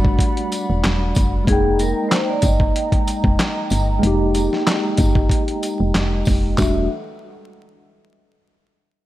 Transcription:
Already playing: G1 G3 A3 D4 F#4 D5 F#5 B5
0.05 kick
0.19 kick, closed hi-hat
0.37 closed hi-hat
0.52 closed hi-hat, tambourine
0.70 E1
0.84 E1, snare, clap, closed hi-hat
1.15 F#1, kick, closed hi-hat, tambourine
1.44 F1 G#3 A#3 G#4 D#5 G5 A#5, kick, closed hi-hat
1.50 D#4 G5
1.79 A#4, closed hi-hat, tambourine
2.09 C5, snare, clap, closed hi-hat
2.30 D5
2.42 G1 D#5, kick, closed hi-hat, tambourine
2.60 kick
2.76 closed hi-hat
2.92 kick, closed hi-hat
3.07 closed hi-hat, tambourine
3.24 F1, kick
3.39 snare, clap, closed hi-hat
3.70 G1, closed hi-hat, tambourine
3.99 G#3 A#3
4.03 F1 D#4 G4, closed hi-hat
4.34 closed hi-hat, tambourine
4.53 snare
4.67 snare, clap, closed hi-hat
4.97 G1, kick, closed hi-hat, tambourine
5.15 kick
5.29 kick, closed hi-hat
5.48 closed hi-hat
5.63 closed hi-hat, tambourine
5.80 F1
5.94 F1, snare, clap, closed hi-hat
6.25 F1, kick, open hi-hat, tambourine
6.58 E1 E3 G3 A3 D4 F#4 A4 E5 F#5, kick, clap, tambourine

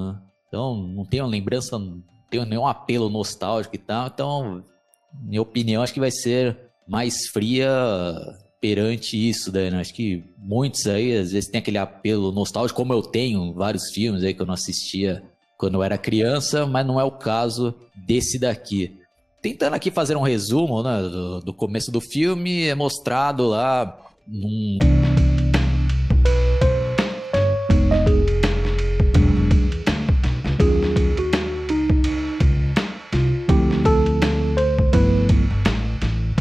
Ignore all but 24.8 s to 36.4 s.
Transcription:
Already playing: D5
24.81 C2 E3 B3 D4, kick, ride
25.03 snare
25.17 kick, ride
25.38 ride
25.54 snare, hi-hat pedal, ride
25.89 ride
26.10 B1, kick
26.25 B4, ride
26.61 B1 C5, kick, ride
26.98 snare, hi-hat pedal, ride
27.33 G1 C#5, snare, ride
27.69 F1 G#3 B3 D#4, kick, ride
27.91 D#5, snare
28.06 G#4, kick, ride
28.28 ride
28.43 snare, hi-hat pedal, ride
28.65 snare
28.79 ride
29.00 kick
29.14 E1 F#3 G#3 D4, kick, ride
29.36 E1
29.51 E2, kick, ride
29.72 ride
29.87 D2, snare, hi-hat pedal, ride
30.09 kick
30.23 B1, snare, ride
30.44 C#2, snare
30.58 D#2 F#3 C#4 F4 G#4, kick, ride
30.83 snare
30.96 kick, ride
31.17 F#4, ride
31.33 snare, hi-hat pedal, ride
31.68 C#2 D#4, ride
31.90 kick
32.04 ride
32.40 C#2, kick, ride
32.76 snare, hi-hat pedal, ride
33.13 C2 F4, snare, ride
33.48 D2 F3 C4 E4 G4, kick, ride
33.71 snare
33.85 A4, kick, ride
34.06 ride
34.22 snare, hi-hat pedal, ride
34.57 C5, ride
34.79 kick
34.93 G1 F3 A3 B3 E4 B4, kick, ride
35.29 kick, ride
35.51 G1
35.65 A1, snare, hi-hat pedal, ride
36.02 A1, snare, ride
36.38 C2

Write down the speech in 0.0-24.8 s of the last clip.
Né? Então não tenho lembrança, não tenho nenhum apelo nostálgico e tal. Então minha opinião, acho que vai ser mais fria perante isso, né? Acho que muitos aí, às vezes, tem aquele apelo nostálgico, como eu tenho vários filmes aí que eu não assistia quando eu era criança, mas não é o caso desse daqui. Tentando aqui fazer um resumo né, do, do começo do filme, é mostrado lá num